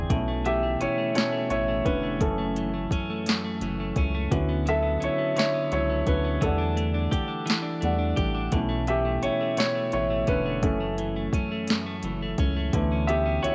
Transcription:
Already playing: E3 C4 D4 G4 G#4 D5 G5
0.10 B1 B2 A3 C#4 E4, kick, closed hi-hat
0.28 A3
0.45 E3 G4 E5, closed hi-hat
0.63 A3
0.81 A1 C#4 E4 C#5, closed hi-hat
0.98 A3
1.15 B2 A3 C#4 E4 C#5, snare, closed hi-hat
1.32 A3
1.50 A1 E3 E4 C#5, closed hi-hat
1.68 A3
1.85 E1 D3 C#4 B4, kick, closed hi-hat
2.03 A3
2.20 F#1 F#2 A3 C#4 E4 A4, kick, closed hi-hat
2.38 A3
2.56 E3, closed hi-hat
2.74 A3
2.91 F#1 C#4, kick, closed hi-hat
3.10 A3
3.26 F#2, snare, closed hi-hat
3.44 A3
3.61 F#1 E3, closed hi-hat
3.80 A3
3.96 C#2 C#4, kick, closed hi-hat
4.15 A3
4.31 D2 D3 B3 C#4 E4 F#4, kick, closed hi-hat
4.49 B3
4.66 F#3 A4 E5, closed hi-hat
4.82 B3
5.00 C#2 C#4 E4 C#5, closed hi-hat
5.18 B3
5.36 D3 E4 C#5, snare, closed hi-hat
5.54 B3
5.72 C#2 F#3 E4 C#5, closed hi-hat
5.90 B3
6.07 D2 D3 C#4 B4, kick, closed hi-hat
6.24 B3
6.41 E2 E3 G3 A3 D4 A4 F#5, kick, closed hi-hat
6.58 D4
6.77 A3, closed hi-hat
6.94 D4
7.11 E2 G4, kick, closed hi-hat
7.28 D4
7.46 E3, closed hi-hat
7.50 snare
7.62 D4
7.81 E2 G3 A3 D4 F#5, closed hi-hat
7.99 D4
8.16 A1 G4, kick, closed hi-hat
8.35 D4
8.52 B1 B2 A3 C#4 E4, kick, closed hi-hat
8.69 A3
8.87 E3 G4 E5, closed hi-hat
9.05 A3
9.23 A1 C#4 E4 C#5, closed hi-hat
9.41 A3
9.57 B2 E4 C#5, snare, closed hi-hat
9.75 A3
9.92 A1 E3 E4 C#5, closed hi-hat
10.10 A3
10.27 E1 D3 C#4 B4, kick, closed hi-hat
10.46 A3
10.63 F#1 F#2 A3 C#4 E4 A4, kick, closed hi-hat
10.80 A3
10.98 E3, closed hi-hat
11.16 A3
11.33 F#1 C#4, kick, closed hi-hat
11.52 A3
11.68 F#2, snare, closed hi-hat
11.86 A3
12.03 F#1 E3, closed hi-hat
12.22 A3
12.38 C#2 C#4, kick, closed hi-hat
12.57 A3
12.73 D2 D3 E3 A3 B3 E4, kick, closed hi-hat
12.92 C#4
13.07 B3 G4 E5, closed hi-hat
13.26 C#4
13.43 C#2 E4 F#4 C#5, closed hi-hat

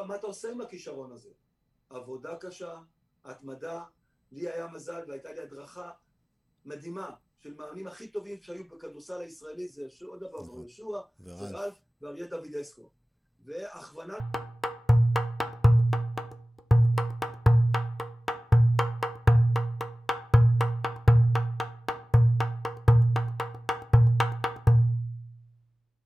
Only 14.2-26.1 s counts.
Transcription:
14.34 darbuka tek
14.64 darbuka tek
14.89 darbuka dum
15.16 darbuka tek
15.40 darbuka tek
15.53 darbuka tek
15.64 darbuka dum
15.79 darbuka tek
15.93 darbuka tek
16.18 darbuka tek
16.31 darbuka tek
16.58 darbuka tek
16.71 darbuka dum
16.85 darbuka tek
16.98 darbuka tek
17.10 darbuka tek
17.22 darbuka tek
17.34 darbuka tek
17.46 darbuka dum
17.74 darbuka tek
18.00 darbuka tek
18.28 darbuka tek
18.52 darbuka dum
18.79 darbuka tek
19.03 darbuka tek
19.15 darbuka tek
19.27 darbuka dum
19.56 darbuka tek
19.81 darbuka tek
20.09 darbuka tek
20.34 darbuka dum
20.61 darbuka tek
20.85 darbuka tek
20.96 darbuka tek
21.08 darbuka dum
21.35 darbuka tek
21.60 darbuka tek
21.88 darbuka tek
22.14 darbuka dum
22.40 darbuka tek
22.65 darbuka tek
22.77 darbuka tek
22.88 darbuka dum
23.02 darbuka tek
23.16 darbuka tek
23.28 darbuka tek
23.40 darbuka tek
23.54 darbuka tek
23.69 darbuka tek
23.82 darbuka tek
23.93 darbuka dum
24.07 darbuka tek
24.20 darbuka tek
24.32 darbuka tek
24.44 darbuka tek
24.56 darbuka tek
24.67 darbuka dum

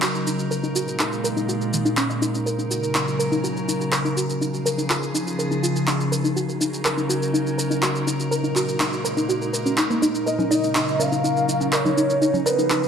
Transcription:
Already playing: C#3 F#3 D#4 A#4
0.02 F#4, clap, shaker
0.15 shaker
0.26 D#4, shaker
0.39 shaker
0.51 A#2 G#3 A#4, shaker
0.63 D#4, shaker
0.75 F#4, shaker
0.88 shaker
0.99 D#4, clap, shaker
1.13 shaker
1.24 A#4, shaker
1.36 D#4, shaker
1.48 F#4, shaker
1.61 shaker
1.73 D#3, shaker
1.85 D#4, shaker
1.97 C#4, clap, shaker
2.10 D#5, shaker
2.22 D#4, shaker
2.35 shaker
2.46 C#3 F#3 A#4, shaker
2.58 D#4, shaker
2.70 F#4, shaker
2.83 shaker
2.95 D#4, clap, shaker
3.08 shaker
3.19 A#4, shaker
3.31 D#4, shaker
3.44 F#4, shaker
3.57 shaker
3.68 D#4, shaker
3.81 shaker
3.92 A#4, clap, shaker
4.05 D#4, shaker
4.17 F#4, shaker
4.30 shaker
4.41 C#3 F3 D#4 G#4, shaker
4.54 shaker
4.66 A#4, shaker
4.78 D#4, shaker
4.90 F4, clap, shaker
5.03 shaker
5.14 D#4, shaker
5.27 shaker
5.39 A#4, shaker
5.51 D#4, shaker
5.63 F4, shaker
5.76 shaker
5.87 D#4, clap, shaker
6.01 shaker
6.12 A#4, shaker
6.24 D#4, shaker
6.36 C#3 F#3 D#4 F#4 A#4, shaker
6.49 shaker
6.60 D#4, shaker
6.74 shaker
6.85 A#4, clap, shaker
6.97 D#4, shaker
7.09 F#4, shaker
7.22 shaker
7.34 D#4, shaker
7.47 shaker
7.58 A#4, shaker
7.70 D#4, shaker
7.82 F#4, clap, shaker
7.96 shaker
8.07 D#4, shaker
8.20 shaker
8.31 A#2 G#3 A#4, shaker
8.43 D#4, shaker
8.56 F#4, clap, shaker
8.69 shaker
8.80 D#4, clap, shaker
8.93 shaker
9.04 A#4, shaker
9.17 D#4, shaker
9.29 F#4, shaker
9.42 shaker
9.53 A#4, shaker
9.65 C#4, shaker
9.78 D#4, clap, shaker
9.90 A#3, shaker
10.02 D#4, shaker
10.15 shaker
10.26 C#3 F#3 A#4 D#5, shaker
10.39 D#4, high conga, low conga, shaker
10.51 D#4, high bongo, shaker
10.64 shaker
10.75 D#4, clap, shaker
10.88 shaker
10.99 A#4 F5, high bongo, high conga, shaker
11.12 D#4, shaker
11.24 D#4, shaker
11.37 shaker
11.48 D#4, shaker
11.61 high conga, shaker
11.72 A#4 C#5, clap, shaker
11.85 D#4, low conga, shaker
11.97 D#4, shaker
12.10 shaker
12.21 F3 D#4 G#4, shaker
12.34 high conga, low conga, shaker
12.46 A#4 B4, high bongo, shaker
12.58 D#4, shaker
12.70 D#4, clap, shaker
12.83 shaker

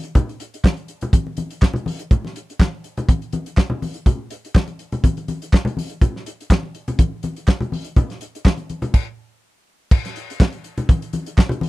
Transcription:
0.03 closed hi-hat
0.15 kick, closed hi-hat, muted conga, low conga
0.29 closed hi-hat
0.40 closed hi-hat
0.54 closed hi-hat
0.64 kick, snare, clap, muted conga, high conga
0.77 closed hi-hat
0.88 closed hi-hat
1.01 closed hi-hat, low conga
1.13 kick, closed hi-hat, high conga
1.27 muted conga
1.37 closed hi-hat, high conga
1.50 closed hi-hat
1.62 kick, snare, clap, muted conga
1.74 closed hi-hat, low conga
1.86 open hi-hat, high conga
1.99 closed hi-hat
2.11 kick, closed hi-hat, muted conga, low conga
2.25 snare, muted conga
2.36 closed hi-hat
2.50 closed hi-hat
2.59 kick, snare, clap, muted conga, high conga
2.84 closed hi-hat
2.97 closed hi-hat, low conga
3.09 kick, closed hi-hat, muted conga, high conga
3.22 closed hi-hat
3.33 closed hi-hat, high conga
3.46 closed hi-hat
3.57 kick, snare, clap
3.70 low conga
3.82 open hi-hat, high conga
3.94 closed hi-hat
4.06 kick, closed hi-hat, low conga
4.30 closed hi-hat
4.45 closed hi-hat
4.55 kick, snare, clap, high conga
4.67 closed hi-hat, muted conga
4.79 closed hi-hat
4.92 closed hi-hat, low conga
5.04 kick, closed hi-hat, muted conga, high conga
5.17 closed hi-hat, muted conga
5.28 closed hi-hat, high conga
5.42 closed hi-hat
5.53 kick, snare, clap
5.65 closed hi-hat, low conga
5.77 open hi-hat, high conga
5.90 closed hi-hat
6.01 kick, closed hi-hat, muted conga, low conga
6.16 snare
6.26 closed hi-hat
6.41 closed hi-hat
6.50 kick, snare, clap, muted conga, high conga
6.63 muted conga
6.75 closed hi-hat
6.88 closed hi-hat, low conga
6.99 kick, closed hi-hat, muted conga, high conga
7.23 closed hi-hat, high conga
7.36 closed hi-hat
7.48 kick, snare, clap, muted conga
7.61 closed hi-hat, muted conga, low conga
7.72 open hi-hat, high conga
7.84 closed hi-hat
7.96 kick, closed hi-hat, muted conga, low conga
8.10 snare, closed hi-hat
8.21 closed hi-hat
8.35 closed hi-hat
8.45 kick, snare, clap, high conga
8.57 closed hi-hat, muted conga
8.69 closed hi-hat, high conga
8.82 closed hi-hat, low conga
8.94 kick, crash
9.91 kick, crash
10.05 snare, closed hi-hat
10.16 closed hi-hat
10.30 closed hi-hat
10.40 kick, snare, clap, high conga
10.52 closed hi-hat
10.64 closed hi-hat
10.77 closed hi-hat, low conga
10.89 kick, closed hi-hat, muted conga, high conga
11.02 closed hi-hat
11.13 closed hi-hat, high conga
11.26 closed hi-hat
11.38 kick, snare, clap, muted conga
11.49 closed hi-hat, low conga
11.61 open hi-hat, high conga

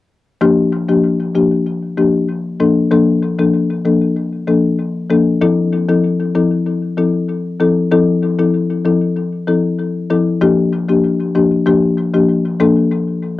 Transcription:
0.41 F3 A#3 D4 G4
0.88 F3 A#3 D4 G4
1.35 F3 A#3 D4 G4
1.97 F3 A#3 D4 G4
2.60 F3 A#3 D4 A4
2.91 F3 A#3 D4 A4
3.39 F3 A#3 D4 A4
3.85 F3 A#3 D4 A4
4.47 F3 A#3 D4 A4
5.10 F3 A#3 D4 A4
5.41 F3 C4 E4 A4
5.89 F3 C4 E4 A4
6.35 F3 C4 E4 A4
6.97 F3 C4 E4 A4
7.60 F3 C4 E4 A4
7.91 F3 C4 E4 A4
8.39 F3 C4 E4 A4
8.85 F3 C4 E4 A4
9.48 F3 C4 E4 A4
10.10 F3 C4 E4 A4
10.41 F3 A#3 D4 G4
10.89 F3 A#3 D4 G4
11.35 F3 A#3 D4 G4
11.66 F3 A#3 D4 G4
12.14 F3 A#3 D4 G4
12.60 F3 A#3 D4 A4

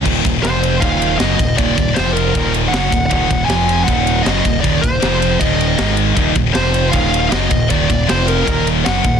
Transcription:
0.03 D#1 D#2 A#2 D#3, kick, crash
0.23 D#1 D#2 A#2, kick, ride
0.41 F1 F2 C3 F3 C5, ride
0.45 snare
0.63 ride
0.80 D#1 D#2 A#2 D#3 F5, kick, ride
1.02 ride
1.18 F#1 F#2 C#3 F#3 D#5, snare, ride
1.39 D#1 D#2 A#2, kick, ride
1.56 D#1 D#2 A#2 D#3 D5, kick, ride
1.77 D#1 D#2 A#2, kick, ride
1.94 F1 F2 C3 F3 C5, snare, ride
2.13 A#4
2.17 ride
2.33 D#1 D#2 A#2 D#3, kick, ride
2.54 ride
2.68 F#1 F#2 C#3 F#3 F#5
2.74 snare, ride
2.91 D#1 D#2 A#2, kick, ride
3.06 D#2 F#5
3.10 D#1 A#2 D#3, kick, ride
3.29 D#1 D#2 A#2, kick, ride
3.45 F1 F2 C3 F3 G#5
3.50 snare, ride
3.69 ride
3.84 D#2 A#2 D#3 F#5, kick
3.88 D#1, ride
4.07 ride
4.23 F#2 C#3 F#3 D#5, snare, ride
4.27 F#1
4.44 D#1 D#2 A#2, kick, ride
4.60 D#2 A#2 D#3 D5, kick, ride
4.65 D#1
4.81 D#1 D#2 A#2 C5, kick, ride
5.02 F1 F2 C3 F3, snare, ride
5.22 ride
5.39 D#1 D#2 A#2 D#3 D#5, kick, ride
5.61 ride
5.78 G#1 G#2 D#3 G#3, snare, ride
5.97 ride
6.13 D#1 D#2 A#2 D#3, kick, ride
6.33 D#1 D#2 A#2, kick, ride
6.53 F1 F2 C3 F3 C5, snare, ride
6.74 ride
6.91 D#1 D#2 A#2 D#3 F5, kick, ride
7.14 ride
7.29 F#1 F#2 C#3 F#3 D#5, snare, ride
7.50 D#1 D#2 A#2, kick, ride
7.70 D#1 D#2 A#2 D#3 D5, kick, ride
7.88 D#1 D#2 A#2, kick, ride
8.06 F2 C3 F3 C5, snare, ride
8.11 F1
8.27 A#4, ride
8.46 D#1 D#2 A#2 D#3, kick, ride
8.67 ride
8.84 F#1 F#2 C#3 F#3 F#5, snare, ride
9.03 D#1 D#2 A#2, kick, ride

